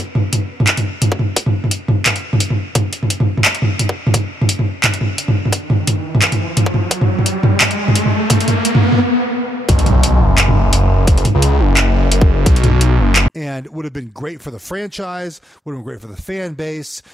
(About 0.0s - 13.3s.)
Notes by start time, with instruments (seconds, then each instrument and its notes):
0.15 mid tom
0.33 closed hi-hat, mid tom
0.60 mid tom
0.67 clap, closed hi-hat
0.77 closed hi-hat, mid tom
1.02 closed hi-hat, mid tom
1.12 kick
1.19 mid tom
1.36 kick, closed hi-hat
1.46 mid tom
1.64 mid tom
1.71 closed hi-hat
1.88 mid tom
2.06 clap, closed hi-hat, mid tom
2.16 closed hi-hat
2.33 mid tom
2.40 closed hi-hat
2.50 mid tom
2.75 kick, closed hi-hat, mid tom
2.93 closed hi-hat
3.03 mid tom
3.10 closed hi-hat
3.20 mid tom
3.37 mid tom
3.45 clap, closed hi-hat
3.55 closed hi-hat
3.62 mid tom
3.79 closed hi-hat, mid tom
3.89 kick
4.07 mid tom
4.14 kick, closed hi-hat, mid tom, riser
4.41 mid tom
4.49 closed hi-hat
4.59 mid tom
4.84 clap, closed hi-hat, mid tom
4.94 closed hi-hat
5.01 mid tom
5.18 closed hi-hat
5.28 mid tom
5.45 mid tom
5.52 kick, closed hi-hat
5.70 mid tom
5.87 closed hi-hat, mid tom
6.15 mid tom
6.22 clap, closed hi-hat
6.32 closed hi-hat, mid tom
6.57 closed hi-hat, mid tom
6.66 kick
6.74 mid tom
6.91 kick, closed hi-hat
7.01 mid tom
7.19 mid tom
7.26 closed hi-hat
7.43 mid tom
7.61 clap, closed hi-hat, mid tom
7.71 closed hi-hat
7.88 mid tom
7.95 closed hi-hat
8.05 mid tom
8.30 kick, closed hi-hat, mid tom
8.40 closed hi-hat
8.48 closed hi-hat, mid tom
8.65 closed hi-hat
8.75 mid tom
8.92 mid tom
9.68 detuned saw bass B1, kick, closed hi-hat, impact
9.79 closed hi-hat
9.86 closed hi-hat, mid tom
10.03 closed hi-hat
10.21 detuned saw bass F#1
10.38 clap, closed hi-hat
10.48 mid tom
10.73 closed hi-hat
11.07 kick, closed hi-hat
11.18 closed hi-hat
11.25 closed hi-hat, mid tom
11.35 detuned saw bass C#2
11.42 closed hi-hat
11.60 detuned saw bass F#1
11.77 clap, closed hi-hat
12.12 closed hi-hat
12.21 kick
12.46 detuned saw bass B1, kick, closed hi-hat
12.56 closed hi-hat
12.64 closed hi-hat, mid tom
12.81 closed hi-hat
12.98 detuned saw bass F#1
13.16 clap, closed hi-hat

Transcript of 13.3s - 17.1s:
And would have been great for the franchise, would have been great for the fan base.